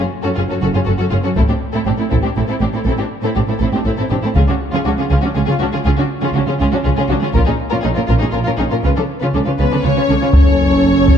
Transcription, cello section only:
0.24 F#2
0.37 F#2
0.49 F#2
0.62 F#2
0.74 F#2
0.87 F#2
0.98 F#2
1.11 F#2
1.24 F#2
1.36 A2
1.48 A2
1.73 A2
1.85 A2
1.98 A2
2.11 A2
2.23 A2
2.36 A2
2.48 A2
2.60 A2
2.72 A2
2.85 A2
2.97 A2
3.22 A2
3.35 A2
3.47 A2
3.60 A2
3.72 A2
3.85 A2
3.97 A2
4.10 A2
4.22 A2
4.35 C#3
4.48 C#3
4.72 C#3
4.85 C#3
4.97 C#3
5.10 C#3
5.22 C#3
5.34 C#3
5.46 C#3
5.59 C#3
5.72 C#3
5.85 C#3
5.97 C#3
6.22 C#3
6.35 C#3
6.46 C#3
6.59 C#3
6.72 C#3
6.84 C#3
6.96 C#3
7.09 C#3
7.22 C#3
7.34 A#2
7.46 A#2
7.72 A#2
7.84 A#2
7.97 A#2
8.09 A#2
8.22 A#2
8.34 A#2
8.46 A#2
8.59 A#2
8.71 A#2
8.83 C#3
8.96 C#3
9.21 C#3
9.34 C#3
9.46 C#3
9.59 C#3
9.71 C#3
9.84 C#3
9.96 C#3
10.09 C#3
10.21 C#3
10.33 F#2

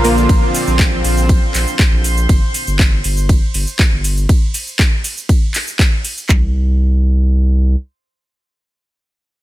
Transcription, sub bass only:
Already playing: A#1
0.29 A#1
0.67 A#1
1.04 A#1
1.54 A#1
1.92 A#1
2.29 G1
2.67 G1
3.05 G1
3.54 G1
3.92 G1
6.29 C2

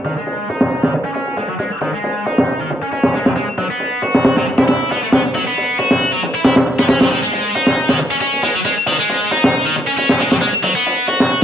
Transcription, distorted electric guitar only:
0.05 D#3
0.17 G#3
0.49 D#4
0.83 D#3
1.05 C#4
1.15 C#4
1.37 G#3
1.49 F#3
1.59 G#3
1.81 D#3
1.94 G#3
2.26 D#4
2.60 D#3
2.82 C#4
2.92 C#4
3.14 G#3
3.26 F#3
3.36 G#3
3.58 F#3
3.70 B3
4.02 F#4
4.36 F#3
4.58 E4
4.68 E4
4.91 B3
5.03 A3
5.13 B3
5.35 F#3
5.47 B3
5.79 F#4
6.12 F#3
6.35 E4
6.45 E4
6.79 B3
6.89 C#4
7.01 F#3
7.11 D#3
7.23 G#3
7.55 D#4
7.89 D#3
8.11 C#4
8.21 C#4
8.43 G#3
8.55 F#3
8.65 G#3
8.88 D#3
8.99 G#3
9.32 D#4
9.65 D#3
9.87 C#4
9.98 C#4
10.20 G#3
10.32 F#3
10.42 G#3
10.63 F#3
10.75 B3
11.07 F#4

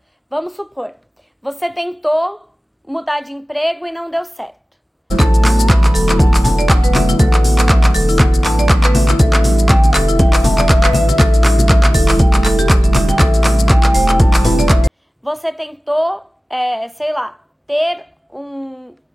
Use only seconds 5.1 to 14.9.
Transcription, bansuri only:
5.19 A5
5.68 B5
6.18 A5
6.43 A5
6.68 G5
6.73 F#5
7.18 F#5
9.20 E5
9.68 G5
9.94 E5
13.20 E5
13.70 G5
14.19 A5
14.70 E5

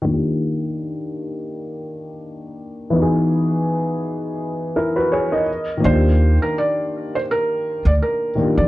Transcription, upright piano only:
0.02 D#3 A#3
0.07 D4 F4
0.14 G4
2.90 E3 B3
2.96 D#4 F#4
3.02 G#4
4.76 E4 A#4
4.96 F#4 B4
5.12 G#4 C#5
5.32 A#4 D#5
5.77 D#3 A#3
5.84 D4 F4
5.90 G4
8.35 D#3 A#3 D4
8.40 F4 G4

